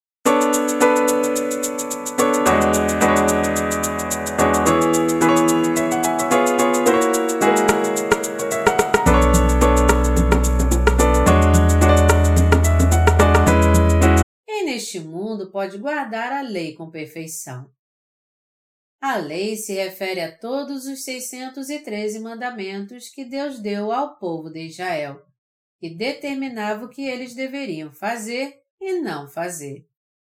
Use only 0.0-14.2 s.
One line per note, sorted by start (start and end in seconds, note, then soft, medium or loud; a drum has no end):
0.25 0.71 B3 medium
0.25 0.71 D4 medium
0.25 0.71 A4 medium
0.25 0.72 C#5 medium
0.25 shaker medium
0.41 shaker soft
0.54 shaker medium
0.69 shaker medium
0.81 1.69 B3 medium
0.81 1.70 D4 medium
0.81 1.70 A4 medium
0.81 1.70 B4 medium
0.81 shaker medium
0.96 shaker medium
1.08 shaker medium
1.24 shaker soft
1.36 shaker medium
1.51 shaker medium
1.63 shaker medium
1.79 shaker medium
1.91 shaker medium
2.06 shaker medium
2.18 2.41 B3 medium
2.18 2.41 D4 medium
2.18 2.41 A4 medium
2.18 2.42 C#5 medium
2.18 shaker medium
2.34 shaker soft
2.46 2.91 E2 medium
2.46 2.53 G3 medium
2.46 2.91 D4 medium
2.46 2.91 F#4 medium
2.46 2.92 C#5 medium
2.46 shaker medium
2.52 2.94 G#3 medium
2.61 shaker soft
2.74 shaker medium
2.89 shaker medium
3.01 3.90 E2 medium
3.01 3.90 G#3 medium
3.01 3.90 D4 medium
3.01 3.90 F#4 medium
3.01 3.09 B4 medium
3.01 shaker medium
3.08 3.93 C#5 medium
3.16 shaker soft
3.29 shaker medium
3.44 shaker soft
3.56 shaker medium
3.71 shaker medium
3.84 shaker medium
3.99 shaker medium
4.11 shaker medium
4.27 shaker medium
4.38 4.61 E2 medium
4.38 4.61 G#3 medium
4.38 4.61 D4 medium
4.38 4.62 F#4 medium
4.38 4.62 C#5 medium
4.38 shaker medium
4.54 shaker medium
4.66 5.11 E3 medium
4.66 5.11 B3 medium
4.66 5.11 E4 medium
4.66 5.12 G#4 medium
4.66 5.12 C#5 medium
4.66 shaker medium
4.82 shaker soft
4.94 shaker medium
5.09 shaker medium
5.21 6.10 E3 medium
5.21 6.10 B3 medium
5.21 6.10 E4 medium
5.21 6.10 G#4 medium
5.21 5.29 B4 medium
5.21 shaker medium
5.29 5.76 C#5 medium
5.37 shaker medium
5.49 shaker loud
5.64 shaker soft
5.76 5.91 C#5 medium
5.76 5.91 E5 medium
5.76 shaker medium
5.91 6.03 F#5 medium
5.91 shaker medium
6.04 6.18 E5 medium
6.04 6.18 G#5 medium
6.04 shaker medium
6.19 6.30 C#5 medium
6.19 6.45 E5 medium
6.19 shaker medium
6.31 6.54 B3 medium
6.31 6.54 F4 medium
6.31 6.54 G#4 medium
6.31 6.54 C#5 medium
6.31 shaker medium
6.47 shaker medium
6.58 6.81 B3 medium
6.58 6.81 F4 medium
6.58 6.82 G#4 medium
6.58 6.82 C#5 medium
6.58 shaker medium
6.74 shaker soft
6.86 7.31 A#3 medium
6.86 7.32 E4 medium
6.86 7.32 F#4 medium
6.86 6.94 C5 medium
6.86 shaker medium
6.94 7.35 C#5 medium
7.02 shaker soft
7.14 shaker medium
7.29 shaker medium
7.41 7.48 G#3 medium
7.41 8.30 E4 medium
7.41 8.30 F#4 medium
7.41 8.31 G#4 medium
7.41 shaker medium
7.47 8.33 A#3 medium
7.57 shaker medium
7.69 cross-stick medium
7.69 shaker loud
7.84 shaker soft
7.97 shaker medium
8.12 cross-stick medium
8.12 shaker medium
8.24 shaker medium
8.39 8.51 A#4 medium
8.39 8.51 C#5 medium
8.39 shaker medium
8.51 8.66 C#5 medium
8.51 8.66 E5 medium
8.51 shaker medium
8.67 8.93 F#5 medium
8.67 cross-stick medium
8.67 shaker medium
8.79 cross-stick medium
8.79 shaker medium
8.94 9.21 F#5 medium
8.94 9.20 A#5 medium
8.94 cross-stick medium
8.94 shaker medium
9.06 11.23 B1 medium
9.06 9.51 B3 medium
9.06 9.52 D4 medium
9.06 9.52 A4 medium
9.06 9.14 B4 medium
9.06 low conga medium
9.06 shaker medium
9.14 9.55 C#5 medium
9.22 shaker soft
9.34 low conga medium
9.34 shaker medium
9.49 shaker medium
9.61 10.50 B3 medium
9.61 10.50 D4 medium
9.61 10.50 A4 medium
9.61 10.51 C#5 medium
9.61 high bongo medium
9.61 shaker medium
9.77 shaker medium
9.89 cross-stick medium
9.89 shaker loud
10.04 shaker soft
10.17 low bongo soft
10.17 low conga medium
10.17 shaker medium
10.32 cross-stick medium
10.32 high bongo medium
10.32 low bongo medium
10.32 shaker medium
10.44 shaker medium
10.60 low bongo medium
10.60 shaker medium
10.72 high bongo medium
10.72 shaker medium
10.87 cross-stick medium
10.87 shaker medium
10.99 11.22 B3 medium
10.99 11.22 D4 medium
10.99 11.22 A4 medium
10.99 11.22 D5 medium
10.99 high bongo medium
10.99 shaker medium
11.14 shaker medium
11.26 13.43 E2 medium
11.26 11.72 G#3 medium
11.26 11.72 D4 medium
11.26 11.72 F#4 medium
11.26 11.72 C#5 medium
11.26 low conga medium
11.26 shaker medium
11.42 shaker soft
11.54 low conga medium
11.54 shaker medium
11.69 shaker medium
11.81 12.70 G#3 medium
11.81 12.70 D4 medium
11.81 12.71 F#4 medium
11.81 11.89 C#5 medium
11.81 high bongo medium
11.81 shaker medium
11.89 12.74 D5 medium
11.97 shaker medium
12.09 cross-stick medium
12.09 shaker loud
12.24 shaker soft
12.36 low bongo medium
12.36 low conga medium
12.36 shaker medium
12.52 cross-stick medium
12.52 high bongo medium
12.52 low bongo medium
12.52 shaker medium
12.64 12.90 E5 medium
12.64 shaker medium
12.80 low bongo medium
12.80 shaker medium
12.92 13.18 F#5 medium
12.92 high bongo medium
12.92 shaker medium
13.07 cross-stick medium
13.07 shaker medium
13.19 13.42 G#3 medium
13.19 13.42 D4 medium
13.19 13.42 F#4 medium
13.19 13.43 D5 medium
13.19 13.45 G#5 medium
13.19 cross-stick medium
13.19 high bongo soft
13.19 shaker medium
13.35 cross-stick medium
13.35 shaker medium
13.46 14.23 E2 medium
13.46 13.92 G#3 medium
13.46 13.92 C#4 medium
13.46 13.92 E4 medium
13.46 13.93 B4 loud
13.46 low conga medium
13.46 shaker medium
13.62 shaker soft
13.74 low conga medium
13.74 shaker medium
13.90 shaker medium
14.01 14.23 G#3 medium
14.01 14.23 C#4 medium
14.01 14.23 E4 medium
14.01 14.23 F#4 medium
14.01 high bongo medium
14.01 shaker medium
14.17 shaker medium